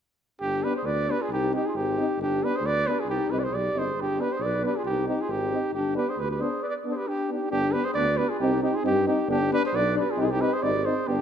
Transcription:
0.40 G1 D4 G4
0.64 B3 D4 G4 B4
0.76 G#4 C5
0.83 D2 B4 D5
1.08 B3 D4 G4 B4
1.20 F4 G#4
1.29 C2 D#4 G4
1.51 C4 D#4 G4
1.66 F4 G#4
1.74 G#1 D#4 G4
1.98 C4 D#4
2.17 G1
2.22 D4 G4
2.43 B3 D4 G4 B4
2.55 G#4 C5
2.61 D2
2.66 B4 D5
2.86 B3 D4 B4
2.90 G4
3.00 F4 G#4
3.06 C2 D#4 G4
3.28 C2 C4 D#4 B4
3.33 G4
3.38 B4 D5
3.44 G#4 C5
3.51 B1 D5
3.57 G4
3.73 G1 C4 D#4
3.78 G#4 C5
3.96 G1
4.01 D4 G4
4.19 B3 D4 G4 B4
4.32 C5
4.37 B1 G#4
4.42 B4 D5
4.63 B3 D4 B4
4.67 G4
4.76 F4 G#4
4.84 C2 G4
4.89 D#4
5.07 C4 D#4 G4
5.21 F4 G#4
5.28 G#1 G4
5.33 D#4
5.51 C4 D#4
5.73 G1 D4 G4
5.95 B3 D4 G4 B4
6.09 G#4 C5
6.17 D2 B4
6.22 G4
6.31 G4 B4
6.40 B3 D4 G#4 C5
6.63 G#4 B4 D5
6.68 B4 D5
6.85 B3 D4
6.91 G#4 C5
6.96 G4 B4
7.07 D4 G4
7.29 B3 D4 D#4 G4
7.50 G1 B3 D4 G4
7.73 B3 D4 G4 B4
7.85 G#4 C5
7.94 D2 B3 D4 B4 D5
8.17 B3 D4 G4 B4
8.29 F4 G#4
8.40 C2 C4 D#4 G4
8.61 C4 D#4 G4
8.74 F4 G#4
8.82 G2 C4 D#4 G4
9.06 C4 D#4 G4
9.28 G1 B3 D4 G4
9.51 B3 D4 G4 B4
9.66 G#4 C5
9.72 B1 B3 D4 B4 D5
9.94 B3 D4
9.98 G4 B4
10.11 F4 G#4
10.17 C2 C4 D#4 G4
10.21 D#4 G#4
10.26 F4
10.31 D#4 G4
10.40 C4 D#4 G4 B4
10.53 G#4 C5
10.62 G#1 C4 D#4 G4 D5
10.85 C4 D#4 G#4 C5
11.07 G1 B3 D4 G4

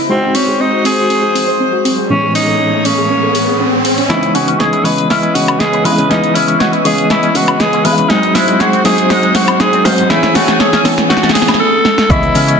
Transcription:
0.09 G#3 C4 D#4 F#4 C5, riser
0.23 F#4
0.35 C4 C#4, open hi-hat
0.48 G#4
0.60 C4 D#4
0.73 C5
0.85 C4 G#4, open hi-hat
0.98 F#4
1.10 C4, open hi-hat
1.23 G#4
1.35 C4, open hi-hat
1.48 C5
1.60 C4
1.73 F#4
1.85 C4, open hi-hat
1.98 G#4
2.09 A2 E3 G#3 B3 C#4 G#4 C#5
2.23 G#4
2.35 C#4 D#4, open hi-hat
2.48 A4
2.60 C#4
2.73 C#5
2.85 C#4, open hi-hat
2.98 G#4
3.10 C#4
3.23 A4
3.35 G#4, open hi-hat
3.48 G#4
3.60 C#4
3.73 G#4
3.85 G#4, open hi-hat
3.98 C#4, open hi-hat
4.09 C#2 E3 G#3 B3 C#4 D#4 E4 B4 D#5, snare, closed hi-hat
4.23 closed hi-hat
4.34 C#3 C#4 F#4, open hi-hat
4.48 C#4, closed hi-hat
4.59 C#2 G#4 C#5, snare, closed hi-hat
4.73 E4, closed hi-hat
4.84 C#3 E3 G#3 B3 B4 C#5 D#5, open hi-hat
4.98 closed hi-hat
5.10 C#2 C#4 E4, snare, open hi-hat
5.23 C#4, closed hi-hat
5.34 C#3 F#4, open hi-hat
5.48 closed hi-hat, high woodblock
5.59 C#2 G#4, snare, closed hi-hat
5.73 E4, closed hi-hat
5.85 C#3 E3 G#3 B3 E4 B4, open hi-hat
5.98 C#3, closed hi-hat
6.09 C#2 E3 G#3 B3 C#4 D#4 D#5, snare, closed hi-hat
6.24 closed hi-hat
6.35 C#3 C#4 E4, open hi-hat
6.47 C#4, closed hi-hat
6.60 C#2 F#4 C#5, snare, closed hi-hat
6.72 E4, closed hi-hat
6.85 C#3 E3 G#3 B3 G#4 C#5 D#5, open hi-hat
6.98 closed hi-hat
7.10 C#2 C#4 E4, snare, closed hi-hat
7.23 C#4, closed hi-hat
7.35 C#3 F#4, open hi-hat
7.48 closed hi-hat, high woodblock
7.60 C#2 G#4, snare, closed hi-hat
7.73 E4, closed hi-hat
7.85 C#3 E3 G#3 B3 E4 B4, open hi-hat
7.98 C#3, closed hi-hat
8.09 G#1 F#3 G#3 C4 D#4 F#4 C5, snare, closed hi-hat
8.23 closed hi-hat
8.35 G#2 G#3 E4, snare, open hi-hat
8.48 G#3, closed hi-hat
8.60 G#1 F#4 G#4, snare, closed hi-hat
8.73 C4, closed hi-hat
8.84 G#2 F#3 G#3 C4 D#4 G#4, snare, open hi-hat
8.98 closed hi-hat
9.10 G#1 G#3 D#4, snare, open hi-hat
9.23 G#3, closed hi-hat
9.35 G#2 F#4, snare, open hi-hat
9.48 closed hi-hat, high woodblock
9.60 G#1 G#4, snare, closed hi-hat
9.73 C4, closed hi-hat
9.85 G#2 D#3 F#3 G#3 C4 F#4 C5, snare, open hi-hat
9.98 G#2, closed hi-hat
10.09 A1 E3 A3 C#4 E4 G#4 C#5 G#5, snare, closed hi-hat
10.23 snare, closed hi-hat
10.35 A2 A3 F#4, snare, open hi-hat
10.48 A3, snare, closed hi-hat
10.60 A1 G#4 A4, snare, closed hi-hat
10.73 C#4, snare, closed hi-hat
10.83 A2 E3 B3 C#4 A4, snare, open hi-hat
10.98 snare, closed hi-hat
11.09 A1 A3 F#4, snare, closed hi-hat
11.17 snare
11.22 A3, snare, closed hi-hat
11.29 snare
11.34 A2 G#4, snare, open hi-hat
11.42 snare
11.48 snare, closed hi-hat, high woodblock
11.54 snare
11.60 A4
11.85 snare
11.98 snare
12.09 C#2 E3 G#3 B3 C#4 E4 B4 D#5, kick, closed hi-hat, shaker
12.23 closed hi-hat, shaker
12.34 C#3 C#4, open hi-hat, shaker
12.48 C#4, closed hi-hat, shaker

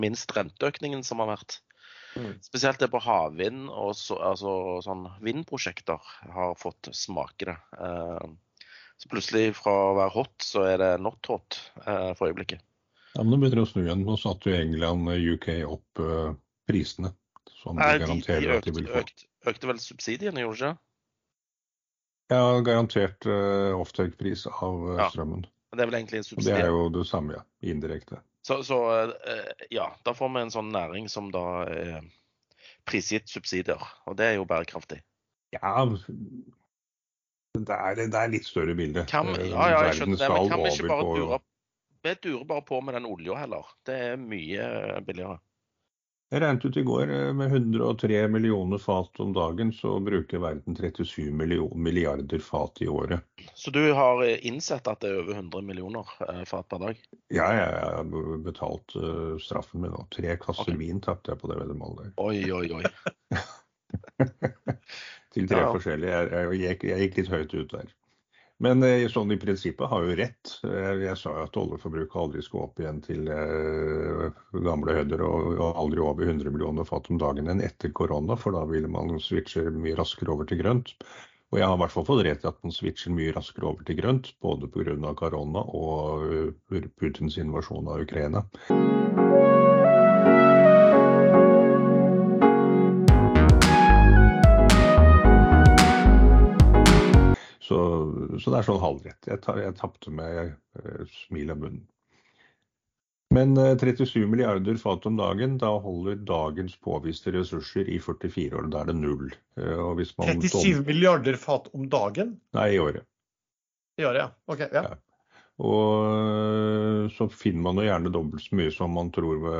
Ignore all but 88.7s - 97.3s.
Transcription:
Already playing: C#3 F#3 G#3 A#3 C#4 F#4 G#4
89.17 A#3 C#4 F#4 G#4
89.30 C#5
89.84 E5
90.25 A#3 C#4 F#4 A#4 E5
90.65 D#5
90.92 A#3 C#4 F#4 G#4 C#5
91.33 A#3 C#4 F#4 G#4
92.41 A#3 C#4 F#4 G#4
93.08 G#1 D#3 G#3 B3 D#4 F#4 G#4, kick
93.35 D#2
93.49 B3 D#4 F#4 A#4, kick
93.62 G#5, snare, clap
93.89 G#1
94.16 F#5
94.43 G#1 E5, kick
94.57 B3 D#4 F#4 G#4
94.70 D#5, snare, clap
94.97 D#2 D#5
95.24 G#1 B3 D#4 F#4 G#4 F#5
95.52 D#2
95.66 B3 D#4 F#4 A#4, kick
95.79 snare, clap
96.06 G#1
96.60 G#1, kick
96.74 B3 D#4 F#4 G#4
96.87 snare, clap
97.13 F#1 A#2 C#3 A#3 C#4 F#4 A#4, kick

